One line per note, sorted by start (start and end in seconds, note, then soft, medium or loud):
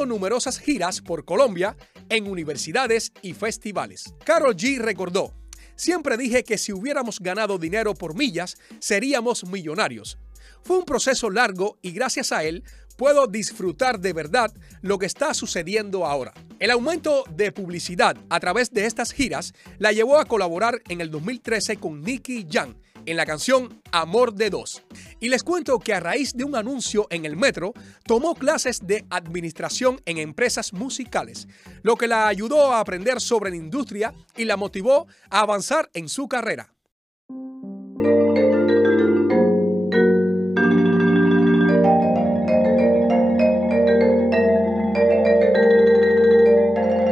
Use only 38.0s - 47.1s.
38.00 38.07 G2 medium
38.00 38.08 A3 soft
38.04 38.18 G2 medium
38.04 38.17 A3 soft
38.04 38.13 D4 soft
38.04 38.34 A#4 medium
38.04 38.34 D5 medium
38.13 38.24 A3 soft
38.13 38.21 D4 soft
38.18 38.28 G2 medium
38.18 38.30 D4 soft
38.24 38.38 G2 medium
38.24 38.32 A3 medium
38.30 38.40 A3 soft
38.30 38.37 D4 soft
38.36 38.50 G2 medium
38.36 38.45 D4 soft
38.36 38.51 A4 medium
38.36 38.51 C5 medium
38.40 38.48 A3 soft
38.45 38.57 A3 soft
38.45 38.53 D4 soft
38.50 38.60 G2 medium
38.50 38.62 D4 soft
38.50 38.67 F4 medium
38.50 38.67 A4 medium
38.57 38.70 G2 medium
38.57 38.65 A3 medium
38.62 38.73 A3 soft
38.62 38.70 D4 soft
38.68 38.81 G2 medium
38.68 38.77 D4 soft
38.68 38.83 G4 medium
38.68 38.83 A#4 medium
38.73 38.82 A3 soft
38.73 38.85 D4 soft
38.81 38.92 G2 medium
38.81 38.90 A3 soft
38.81 38.99 G4 medium
38.85 38.93 D4 soft
38.85 38.99 E4 medium
38.90 39.03 G2 medium
38.90 38.98 A3 medium
38.90 39.01 D4 soft
38.98 39.07 A3 soft
38.98 39.08 D4 soft
38.98 39.29 F4 medium
38.98 39.29 A4 medium
39.03 39.13 G2 medium
39.07 39.17 A3 soft
39.07 39.17 D4 soft
39.13 39.26 G2 medium
39.13 39.26 A3 soft
39.13 39.25 D4 soft
39.30 39.92 G2 medium
39.30 39.91 F#3 medium
39.30 39.91 A#3 medium
39.30 39.90 G#4 medium
39.30 39.91 C5 medium
39.92 40.54 G2 medium
39.92 40.54 F#3 medium
39.92 40.54 A#3 medium
39.92 40.53 F#4 medium
39.92 40.53 A#4 medium
40.56 40.66 G2 medium
40.56 40.65 F3 medium
40.56 40.64 A#3 medium
40.56 40.64 D4 medium
40.56 40.63 G4 medium
40.63 40.77 G2 medium
40.63 40.72 F3 soft
40.63 40.71 A#3 soft
40.63 40.72 D4 medium
40.63 40.71 G4 medium
40.71 40.80 F3 soft
40.71 40.78 A#3 medium
40.71 40.79 D4 medium
40.71 40.78 G4 medium
40.77 40.87 G2 medium
40.77 40.87 F3 soft
40.77 40.85 A#3 soft
40.77 40.86 D4 medium
40.77 40.86 G4 medium
40.85 40.97 G2 medium
40.85 40.95 F3 soft
40.85 40.92 A#3 soft
40.85 40.93 D4 medium
40.85 40.93 G4 medium
40.92 41.02 F3 soft
40.92 41.01 A#3 soft
40.92 41.00 D4 medium
40.92 41.00 G4 medium
40.97 41.07 G2 medium
40.97 41.07 D4 medium
40.97 41.08 G4 medium
41.01 41.09 F3 soft
41.01 41.09 A#3 medium
41.07 41.17 G2 medium
41.07 41.18 F3 soft
41.07 41.17 A#3 soft
41.07 41.13 D4 medium
41.07 41.16 G4 medium
41.13 41.27 G2 medium
41.13 41.25 A#3 soft
41.13 41.20 D4 medium
41.13 41.23 G4 medium
41.18 41.27 F3 soft
41.18 41.27 D4 medium
41.23 41.35 G2 medium
41.23 41.36 F3 soft
41.23 41.33 A#3 soft
41.23 41.31 G4 medium
41.27 41.35 D4 medium
41.31 41.41 A#3 soft
41.31 41.43 D4 medium
41.31 41.39 G4 medium
41.35 41.46 G2 medium
41.35 41.45 F3 soft
41.35 41.47 G4 medium
41.41 41.54 F3 soft
41.41 41.49 A#3 soft
41.41 41.49 D4 medium
41.46 41.54 G2 medium
41.46 41.58 A#3 medium
41.46 41.56 D4 medium
41.46 41.54 G4 medium
41.54 41.66 G2 medium
41.54 41.61 F3 soft
41.54 41.65 A#3 soft
41.54 41.64 D4 medium
41.54 41.61 G4 medium
41.61 41.70 F3 soft
41.61 41.64 G4 medium
41.65 41.74 G2 medium
41.65 41.73 A#3 soft
41.65 41.84 D5 medium
41.70 41.80 F3 soft
41.70 41.80 A#3 soft
41.70 41.84 A#4 medium
41.74 41.80 G2 medium
41.84 41.95 F2 medium
41.84 41.92 G3 medium
41.84 41.92 A#3 medium
41.84 42.00 D#5 medium
41.84 42.00 G5 loud
41.92 42.04 F2 medium
41.92 42.00 G3 soft
41.92 42.01 A#3 soft
42.00 42.09 G3 soft
42.00 42.09 A#3 soft
42.00 42.17 C5 medium
42.00 42.17 D#5 medium
42.04 42.15 F2 medium
42.09 42.18 G3 soft
42.09 42.16 A#3 soft
42.15 42.25 F2 medium
42.15 42.26 G3 soft
42.15 42.25 A#3 soft
42.15 42.46 D5 medium
42.15 42.46 F5 medium
42.25 42.35 F2 medium
42.25 42.35 G3 soft
42.25 42.34 A#3 soft
42.34 42.45 F2 medium
42.34 42.44 G3 soft
42.34 42.42 A#3 soft
42.42 42.54 F2 medium
42.42 42.52 G3 soft
42.42 42.49 A#3 soft
42.48 42.57 A#3 soft
42.48 42.63 C5 medium
42.48 42.63 D#5 loud
42.52 42.65 F2 medium
42.52 42.61 G3 soft
42.57 42.64 A#3 soft
42.61 42.74 F2 medium
42.61 42.69 G3 soft
42.61 42.73 A#3 soft
42.61 42.79 C5 medium
42.66 42.77 G3 soft
42.66 42.79 A4 medium
42.73 42.84 F2 medium
42.73 42.86 G3 soft
42.73 42.80 A#3 soft
42.79 42.88 A#3 soft
42.79 43.08 A#4 medium
42.79 43.08 D5 medium
42.84 42.94 F2 medium
42.84 42.93 G3 soft
42.88 42.96 A#3 soft
42.93 43.04 F2 medium
42.93 43.02 G3 soft
42.93 43.04 A#3 soft
43.02 43.13 F2 medium
43.02 43.10 G3 soft
43.02 43.12 A#3 soft
43.10 43.24 F2 medium
43.10 43.19 G3 soft
43.10 43.21 A#3 soft
43.10 43.39 C5 medium
43.10 43.39 F5 loud
43.19 43.27 G3 soft
43.19 43.30 A#3 soft
43.24 43.35 F2 medium
43.24 43.35 G3 soft
43.30 43.38 A#3 soft
43.35 43.44 F2 medium
43.35 43.43 G3 soft
43.35 43.46 A#3 soft
43.39 43.70 C5 medium
43.39 43.70 D#5 loud
43.43 43.54 F2 medium
43.43 43.52 G3 soft
43.43 43.54 A#3 soft
43.52 43.65 F2 medium
43.52 43.60 G3 soft
43.52 43.63 A#3 soft
43.60 43.69 G3 soft
43.60 43.71 A#3 soft
43.65 43.72 F2 medium
43.69 43.83 F2 medium
43.69 43.77 G3 soft
43.69 43.79 A#3 soft
43.69 43.86 A#4 medium
43.69 43.87 D5 medium
43.77 43.86 G3 soft
43.77 43.88 A#3 soft
43.83 43.92 F2 medium
43.83 43.94 G3 soft
43.87 43.96 A#3 soft
43.87 44.02 G4 medium
43.87 44.02 A#4 medium
43.92 44.02 F2 medium
43.92 44.02 G3 soft
43.96 44.04 A#3 soft
44.01 44.11 F2 medium
44.01 44.10 G3 soft
44.01 44.12 A#3 soft
44.01 44.31 A4 medium
44.01 44.31 C5 medium
44.10 44.20 F2 medium
44.10 44.19 G3 soft
44.10 44.20 A#3 soft
44.19 44.29 F2 medium
44.19 44.29 G3 soft
44.19 44.29 A#3 soft
44.32 44.44 F2 medium
44.32 44.41 G3 medium
44.32 44.41 A3 medium
44.32 44.91 A#4 medium
44.32 44.92 E5 loud
44.41 44.56 F2 medium
44.41 44.50 G3 soft
44.41 44.48 A3 soft
44.48 44.59 G3 soft
44.48 44.55 A3 soft
44.55 44.66 F2 medium
44.55 44.68 G3 soft
44.55 44.64 A3 soft
44.64 44.77 F2 medium
44.64 44.72 A3 soft
44.68 44.76 G3 soft
44.72 44.84 G3 soft
44.72 44.80 A3 soft
44.77 44.87 F2 medium
44.77 44.89 A3 soft
44.84 44.98 F2 medium
44.84 44.92 G3 soft
44.89 45.01 G3 soft
44.89 44.98 A3 soft
44.95 45.09 F2 medium
44.95 45.06 A3 soft
44.95 45.10 A#4 medium
44.95 45.10 D5 medium
45.01 45.09 G3 soft
45.06 45.19 F2 medium
45.06 45.18 G3 soft
45.06 45.15 A3 soft
45.11 45.25 C5 medium
45.11 45.25 E5 medium
45.15 45.30 F2 medium
45.15 45.26 G3 soft
45.15 45.24 A3 soft
45.24 45.35 G3 soft
45.24 45.32 A3 soft
45.24 45.40 A#4 medium
45.24 45.40 D5 medium
45.30 45.40 F2 medium
45.30 45.41 A3 soft
45.35 45.43 G3 soft
45.40 45.51 F2 medium
45.40 45.51 G3 soft
45.40 45.51 A3 soft
45.40 45.56 A4 medium
45.40 45.56 C5 medium
45.55 45.65 F2 medium
45.55 45.64 G3 medium
45.55 45.63 A3 medium
45.55 45.63 G4 medium
45.55 45.63 A#4 loud
45.63 45.75 F2 medium
45.63 45.73 G3 soft
45.63 45.72 A3 soft
45.63 45.71 G4 medium
45.63 45.71 A#4 medium
45.71 45.83 G3 medium
45.71 45.81 A3 medium
45.71 45.79 G4 medium
45.71 45.79 A#4 medium
45.75 45.87 F2 medium
45.75 45.87 G4 medium
45.75 45.87 A#4 medium
45.81 45.91 G3 soft
45.81 45.89 A3 soft
45.87 45.97 F2 medium
45.87 45.97 A3 soft
45.87 45.95 G4 medium
45.87 45.95 A#4 medium
45.91 45.99 G3 medium
45.91 46.02 G4 medium
45.95 46.07 F2 medium
45.95 46.08 G3 soft
45.95 46.06 A3 medium
45.95 46.03 A#4 medium
46.02 46.14 A3 medium
46.02 46.09 G4 medium
46.02 46.11 A#4 medium
46.07 46.18 F2 medium
46.07 46.18 G3 medium
46.07 46.17 G4 medium
46.07 46.18 A#4 medium
46.14 46.26 G3 soft
46.14 46.23 A3 soft
46.14 46.24 G4 medium
46.14 46.24 A#4 medium
46.18 46.30 F2 medium
46.23 46.34 G3 medium
46.23 46.31 A3 soft
46.23 46.33 G4 medium
46.23 46.31 A#4 medium
46.30 46.38 F2 medium
46.30 46.40 A3 soft
46.30 46.42 G4 medium
46.30 46.39 A#4 medium
46.34 46.48 F2 medium
46.34 46.43 G3 soft
46.39 46.51 G3 medium
46.39 46.48 A3 medium
46.39 46.42 A#4 medium
46.46 46.57 F2 medium
46.46 46.57 A3 soft
46.46 46.75 A#4 medium
46.46 46.75 D5 medium
46.51 46.60 G3 soft
46.57 46.72 F2 medium
46.57 46.72 G3 medium
46.57 46.65 A3 medium
46.65 46.72 A3 soft
46.76 46.86 F2 medium
46.76 46.84 G3 medium
46.76 46.84 A3 medium
46.76 46.83 C5 medium
46.76 46.84 F5 medium
46.83 46.96 F2 soft
46.83 46.91 G3 soft
46.83 46.92 A3 soft
46.83 46.90 C5 medium
46.83 46.92 F5 medium
46.90 47.00 G3 medium
46.90 46.99 A3 soft
46.90 46.96 C5 medium
46.90 46.99 F5 medium
46.96 47.07 F2 medium
46.96 47.07 G3 soft
46.96 47.07 A3 soft
46.96 47.02 C5 medium
46.96 47.07 F5 medium
47.02 47.12 C5 medium
47.07 47.12 F2 medium
47.07 47.12 G3 medium
47.07 47.12 A3 medium
47.07 47.12 F5 medium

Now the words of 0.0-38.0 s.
numerosas giras por Colombia en universidades y festivales. Carol G recordó, Siempre dije que si hubiéramos ganado dinero por millas, seríamos millonarios. Fue un proceso largo y gracias a él puedo disfrutar de verdad lo que está sucediendo ahora. El aumento de publicidad a través de estas giras la llevó a colaborar en el 2013 con Nicky Jam en la canción Amor de Dos. Y les cuento que a raíz de un anuncio en el metro, tomó clases de administración en empresas musicales, lo que la ayudó a aprender sobre la industria y la motivó a avanzar en su carrera.